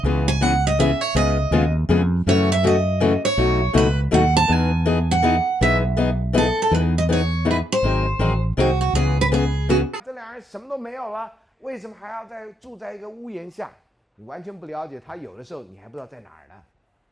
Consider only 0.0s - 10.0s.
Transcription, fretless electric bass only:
X:1
M:3/4
L:1/8
Q:"Swing" 1/4=162
K:E
V:1 name="Fretless electric bass" clef=bass
C,,6 | C,,2 D,,2 ^E,,2 | F,,6 | B,,,2 C,,2 D,,2 |
E,,6 | B,,,6 | E,,6 | G,,,2 A,,,2 ^B,,,2 |
C,,6 |]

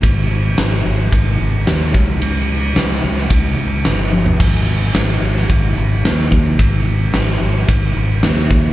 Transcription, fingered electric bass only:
X:1
M:4/4
L:1/8
Q:1/4=110
K:Cphr
V:1 name="Fingered electric bass" clef=bass
A,,,2 A,,, A,,, A,,, A,,, E,, D,, | D,,2 D,, D,, D,, D,, G,,,2 | A,,,2 A,,, A,,, A,,, A,,, E,,2 | A,,,2 A,,, A,,, A,,, A,,, E,,2 |]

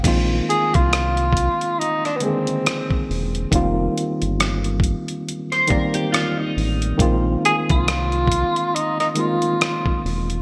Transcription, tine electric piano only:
X:1
M:4/4
L:1/16
Q:"Swing 16ths" 1/4=69
K:Bbmix
V:1 name="Tine electric piano"
[E,A,B,CF]6 z4 [D,E,A,B,CA]4- [D,E,A,B,CA] z | [E,G,B,CF]6 z4 [E,G,B,Cd]4- [E,G,B,Cd] z | [E,A,B,CF]6 z4 [E,A,B,CF]4- [E,A,B,CF] z |]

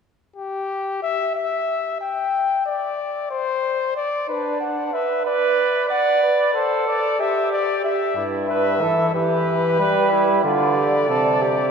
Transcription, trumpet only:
X:1
M:3/4
L:1/8
Q:1/4=92
K:Gmix
V:1 name="Trumpet"
z G2 e e2 | g2 d2 c2 | d B ^f e d2 | ^f B c d e d |
e z e2 B2- | B2 d4 |]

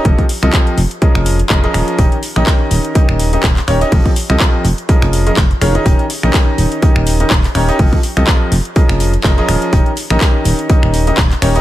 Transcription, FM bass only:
X:1
M:4/4
L:1/16
Q:"Swing 16ths" 1/4=124
K:Ebmix
V:1 name="FM bass" clef=bass
F,,, z2 C,, z2 F,,, z2 F,,,2 z F,,, z E,,, z | E,,, z2 B,,, z2 E,,, z2 E,,,2 z E,,, z E,,, z | F,,, z2 C,, z2 F,,, z2 F,,,2 z F,,, z F,,, z | E,,, z2 B,,, z2 E,,, z2 E,,,2 z E,,, z E,,, z |
F,,, z2 C,, z2 F,,, z2 F,,,2 z F,,, z E,,, z | E,,, z2 B,,, z2 E,,, z2 E,,,2 z E,,, z E,,, z |]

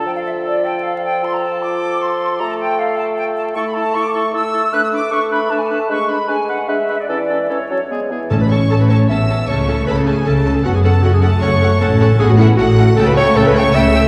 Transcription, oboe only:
X:1
M:3/4
L:1/8
Q:1/4=154
K:F
V:1 name="Oboe"
A6 | A6- | A6 | [K:A] A A A A A A |
B B B B B B | B B B B B B | A A A A G G | z6 |
z6 | z6 | z6 | [K:Amix] z6 |]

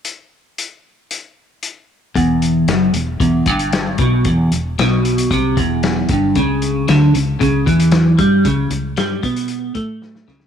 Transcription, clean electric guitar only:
X:1
M:4/4
L:1/8
Q:1/4=114
K:Edor
V:1 name="Clean electric guitar" clef=bass
z8 | E,,2 F,, E,, E,, G,,2 B,, | E,, E,, B,,2 =C, E,,2 G,, | C,2 D, C, C, E,2 G, |
C, C, G, B,2 A,2 C, |]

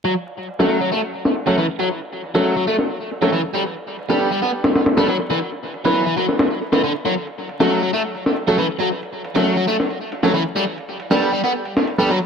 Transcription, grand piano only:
X:1
M:4/4
L:1/16
Q:1/4=137
K:F#phr
V:1 name="Grand piano"
z4 z [F,A,CA] z6 z [F,A,CA] z2 | z4 z [F,A,CA] z6 z [F,A,CA] z2 | z4 z [G,B,DA] z6 z [G,B,DA] z2 | z4 z [F,B,EB] z8 z2 |
z4 z [F,A,CA] z6 z [F,A,CA] z2 | z4 z [F,A,CA] z6 z [F,A,CA] z2 | z4 z [G,B,DA] z6 z [G,B,DA] z2 |]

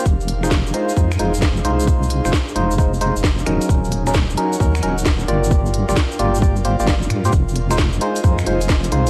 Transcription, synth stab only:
X:1
M:4/4
L:1/16
Q:"Swing 16ths" 1/4=132
K:Fdor
V:1 name="Synth stab"
z3 [A,EFc] z2 [A,EFc] z [A,EFc] z [A,EFc] z3 [A,EFc]2- | [A,EFc]3 [A,EFc] z2 [A,EFc] z [A,EFc] z [A,EFc] z3 [_G,_DEB]2- | [_G,_DEB]3 [G,DEB] z2 [G,DEB] z [G,DEB] z [G,DEB] z3 [B,F=G=d]2- | [B,FGd]3 [B,FGd] z2 [B,FGd] z [B,FGd] z [B,FGc] [B,FGd] z3 [B,FGc] |
z3 [A,EFc] z2 [A,EFc] z [A,EFc] z [A,EFc] z3 [A,EFc]2 |]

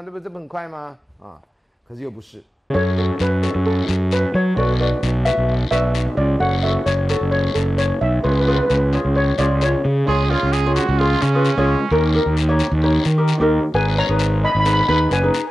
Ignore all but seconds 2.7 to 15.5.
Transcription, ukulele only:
X:1
M:4/4
L:1/16
Q:1/4=131
K:F#m
V:1 name="Ukulele"
[FAc] z [FAc]2 z2 [FAc]4- [FAc] z4 z | [FBd] z [FBd]2 z2 [FBe]2 z2 [FBd]4 z2 | [FAc] z [FAc]2 z2 [FAc]4- [FAc] z4 z | [^EGc] z [EGB]2 z2 [EGc]2 z2 [EGc]4 z2 |
[^EGc] z [EGc]2 z [EGc]2 z [EGc]2 z [EGB] z [EGc]2 z | [^D=G^A] z [DGA]2 z [DGc]2 z [DGc]2 z [DGA] z [DGA]2 z | [K:G#m] [DGB]2 z [DGB]3 z2 [DGB] z [DGB]2 z [DGB]2 z |]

